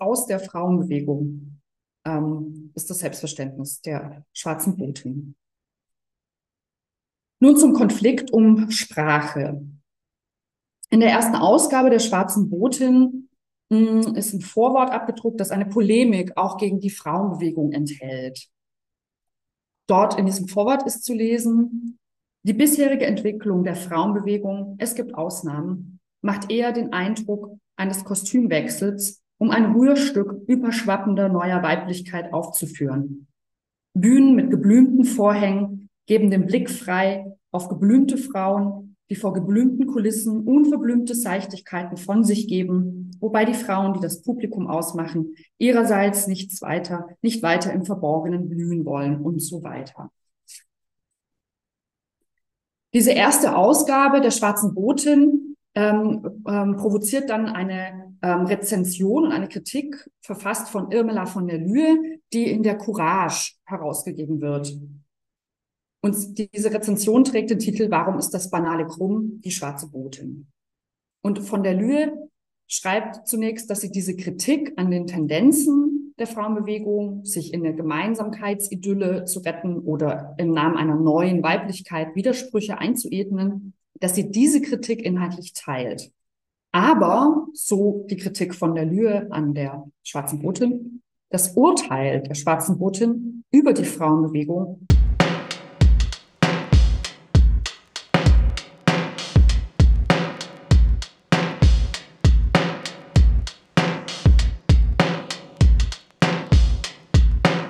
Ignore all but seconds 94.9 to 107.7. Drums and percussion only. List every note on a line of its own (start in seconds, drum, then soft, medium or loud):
94.90 kick medium
94.90 closed hi-hat medium
95.20 snare loud
95.20 closed hi-hat medium
95.51 closed hi-hat medium
95.81 kick loud
95.81 closed hi-hat medium
96.00 closed hi-hat medium
96.12 closed hi-hat medium
96.43 snare loud
96.43 closed hi-hat loud
96.73 kick loud
96.73 open hi-hat medium
97.04 closed hi-hat medium
97.35 kick medium
97.35 closed hi-hat medium
97.66 closed hi-hat medium
97.96 closed hi-hat medium
98.14 snare medium
98.26 kick loud
98.26 closed hi-hat medium
98.57 closed hi-hat medium
98.87 snare loud
98.87 closed hi-hat loud
99.18 open hi-hat medium
99.36 kick loud
99.49 closed hi-hat loud
99.80 kick medium
99.80 closed hi-hat medium
100.10 snare loud
100.10 closed hi-hat medium
100.41 closed hi-hat medium
100.71 kick loud
100.71 closed hi-hat medium
101.02 closed hi-hat medium
101.32 snare loud
101.32 closed hi-hat loud
101.62 kick medium
101.62 open hi-hat medium
101.94 closed hi-hat loud
102.24 kick medium
102.24 closed hi-hat medium
102.55 snare loud
102.55 closed hi-hat medium
102.86 closed hi-hat medium
103.16 kick loud
103.16 closed hi-hat medium
103.47 closed hi-hat medium
103.77 snare loud
103.77 closed hi-hat loud
104.08 open hi-hat medium
104.26 kick loud
104.39 closed hi-hat loud
104.69 kick medium
104.69 closed hi-hat medium
105.00 snare loud
105.00 closed hi-hat medium
105.31 closed hi-hat medium
105.61 kick loud
105.61 closed hi-hat medium
105.80 closed hi-hat medium
105.92 closed hi-hat medium
106.22 snare loud
106.22 closed hi-hat loud
106.52 kick medium
106.52 open hi-hat medium
106.84 closed hi-hat loud
107.14 kick medium
107.14 closed hi-hat medium
107.45 snare loud
107.45 closed hi-hat medium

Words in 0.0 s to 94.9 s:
aus der Frauenbewegung ähm, ist das Selbstverständnis der schwarzen Botin. Nun zum Konflikt um Sprache. In der ersten Ausgabe der Schwarzen Botin hm, ist ein Vorwort abgedruckt, das eine Polemik auch gegen die Frauenbewegung enthält. Dort in diesem Vorwort ist zu lesen, die bisherige Entwicklung der Frauenbewegung, es gibt Ausnahmen, macht eher den Eindruck eines Kostümwechsels, um ein Rührstück überschwappender neuer Weiblichkeit aufzuführen. Bühnen mit geblümten Vorhängen geben den Blick frei auf geblümte Frauen, die vor geblümten Kulissen unverblümte Seichtigkeiten von sich geben, wobei die Frauen, die das Publikum ausmachen, ihrerseits nichts weiter, nicht weiter im Verborgenen blühen wollen und so weiter. Diese erste Ausgabe der Schwarzen Botin ähm, ähm, provoziert dann eine ähm, Rezension und eine Kritik, verfasst von Irmela von der Lühe, die in der Courage herausgegeben wird. Und diese Rezension trägt den Titel Warum ist das banale krumm? Die schwarze Botin. Und von der Lühe schreibt zunächst, dass sie diese Kritik an den Tendenzen der Frauenbewegung, sich in der Gemeinsamkeitsidylle zu retten oder im Namen einer neuen Weiblichkeit Widersprüche einzuebnen, dass sie diese Kritik inhaltlich teilt. Aber, so die Kritik von der Lühe an der schwarzen Botin, das Urteil der schwarzen Botin über die Frauenbewegung